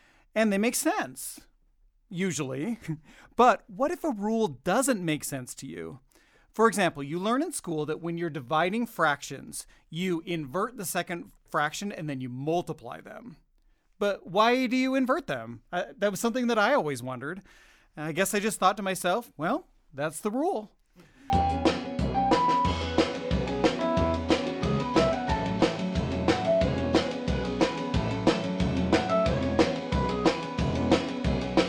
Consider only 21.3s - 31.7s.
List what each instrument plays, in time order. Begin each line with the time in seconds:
Already playing: clean electric guitar G5
21.33 upright bass E2, steel-string acoustic guitar E3 B3 C#4 G#4, kick, closed hi-hat
21.49 steel-string acoustic guitar B3 C#4 G#4, closed hi-hat
21.65 steel-string acoustic guitar E3 B3 C#4 G#4, snare, closed hi-hat
21.83 steel-string acoustic guitar B3 C#4 G#4, muted upright bass stroke
21.99 upright bass B1, steel-string acoustic guitar E3 B3 C#4 G#4, kick, closed hi-hat
22.15 steel-string acoustic guitar B3 C#4 G#4, clean electric guitar G5
22.31 steel-string acoustic guitar E3 B3 C#4 G#4, clean electric guitar B5, snare, closed hi-hat
22.48 steel-string acoustic guitar B3 C#4 G#4, muted upright bass stroke, snare
22.64 upright bass E2, steel-string acoustic guitar E3 B3 C#4 G#4, kick, crash
22.81 steel-string acoustic guitar B3 C#4 G#4, clean electric guitar B4, ride
22.98 steel-string acoustic guitar E3 B3 C#4 G#4, snare, ride
23.14 steel-string acoustic guitar B3 C#4 G#4, muted upright bass stroke, ride
23.31 upright bass B1, steel-string acoustic guitar E3 B3 C#4 G#4, kick, ride
23.47 steel-string acoustic guitar B3 C#4 G#4, clean electric guitar G#4, ride
23.64 steel-string acoustic guitar E3 B3 C#4 G#4, clean electric guitar F#4, snare, ride
23.79 steel-string acoustic guitar B3 C#4 G#4, clean electric guitar E4, muted upright bass stroke, ride
23.96 upright bass E2, steel-string acoustic guitar E3 B3 C#4 G#4, kick, ride
24.13 steel-string acoustic guitar B3 C#4 G#4, ride
24.29 steel-string acoustic guitar E3 B3 C#4 G#4, snare, ride
24.45 steel-string acoustic guitar B3 C#4 G#4, clean electric guitar F#4, muted upright bass stroke, ride
24.61 upright bass C#2, steel-string acoustic guitar E3 B3 C#4 G#4, clean electric guitar G#4, kick, ride
24.77 steel-string acoustic guitar B3 C#4 G#4, clean electric guitar B4, muted upright bass stroke, ride
24.94 upright bass B1, steel-string acoustic guitar E3 B3 C#4 G#4, clean electric guitar E5, snare, ride
25.11 steel-string acoustic guitar B3 C#4 G#4, clean electric guitar F#5, ride
25.27 upright bass A1, steel-string acoustic guitar A2 E3 F#3 A3 C#4 A4, clean electric guitar A5, kick, ride
25.43 steel-string acoustic guitar F#3 A3 C#4 A4, ride
25.59 steel-string acoustic guitar A2 E3 F#3 A3 C#4 A4, snare, ride
25.76 steel-string acoustic guitar F#3 A3 C#4 A4, muted upright bass stroke, ride
25.92 upright bass E1, steel-string acoustic guitar F#3 A3 C#4 A4, kick, ride
26.10 steel-string acoustic guitar F#3 A3 C#4 A4, ride
26.28 steel-string acoustic guitar A2 E3 F#3 A3 C#4 A4, clean electric guitar F#5, snare, ride
26.44 steel-string acoustic guitar F#3 A3 C#4 A4, clean electric guitar E5, muted upright bass stroke, ride
26.60 upright bass E1, steel-string acoustic guitar E3 G#3 B3 C#4 G#4, clean electric guitar C#5, kick, ride
26.76 steel-string acoustic guitar B3 C#4 G#4, ride
26.93 steel-string acoustic guitar E3 G#3 B3 C#4 G#4, snare, ride
27.10 steel-string acoustic guitar B3 C#4 G#4, clean electric guitar B4, muted upright bass stroke, ride
27.27 upright bass B1, steel-string acoustic guitar G#3 B3 C#4 G#4, clean electric guitar B4, kick, ride
27.43 steel-string acoustic guitar B3 C#4 G#4, clean electric guitar G#4, ride
27.60 steel-string acoustic guitar E3 G#3 B3 C#4 G#4, clean electric guitar B4, snare, ride
27.77 steel-string acoustic guitar B3 C#4 G#4, muted upright bass stroke, ride
27.94 upright bass A1, steel-string acoustic guitar A2 E3 F#3 A3 C#4 A4, kick, ride
28.09 steel-string acoustic guitar F#3 A3 C#4 A4, ride
28.26 steel-string acoustic guitar A2 E3 F#3 A3 C#4 A4, snare, ride
28.42 steel-string acoustic guitar F#3 A3 C#4 A4, muted upright bass stroke, ride
28.58 upright bass E1, steel-string acoustic guitar F#3 A3 C#4 A4, kick, ride
28.75 steel-string acoustic guitar F#3 A3 C#4 A4, ride
28.92 steel-string acoustic guitar A2 E3 F#3 A3 C#4 A4, clean electric guitar F#5, snare, ride
29.09 steel-string acoustic guitar F#3 A3 C#4 A4, clean electric guitar E5, muted upright bass stroke, ride
29.25 upright bass E1, steel-string acoustic guitar E3 B3 C#4 G#4, clean electric guitar C#5, kick, ride
29.42 steel-string acoustic guitar B3 C#4 G#4, ride
29.58 steel-string acoustic guitar E3 B3 C#4 G#4, snare, ride
29.75 steel-string acoustic guitar B3 C#4 G#4, clean electric guitar B4, muted upright bass stroke, ride
29.92 upright bass B1, steel-string acoustic guitar E3 B3 C#4 G#4, clean electric guitar B4, kick, ride
30.08 steel-string acoustic guitar B3 C#4 G#4, clean electric guitar G#4, ride
30.25 steel-string acoustic guitar E3 B3 C#4 G#4, clean electric guitar B4, snare, ride
30.41 steel-string acoustic guitar B3 C#4 G#4, muted upright bass stroke, ride
30.58 upright bass E1, steel-string acoustic guitar E3 B3 C#4 G#4, kick, ride
30.74 steel-string acoustic guitar B3 C#4 G#4, ride
30.90 steel-string acoustic guitar E3 B3 C#4 G#4, snare, ride
31.08 steel-string acoustic guitar B3 C#4 G#4, muted upright bass stroke, ride
31.24 upright bass B1, steel-string acoustic guitar E3 B3 C#4 G#4, kick, ride
31.41 steel-string acoustic guitar B3 C#4 G#4, ride
31.57 steel-string acoustic guitar E3 B3 C#4 G#4, snare, ride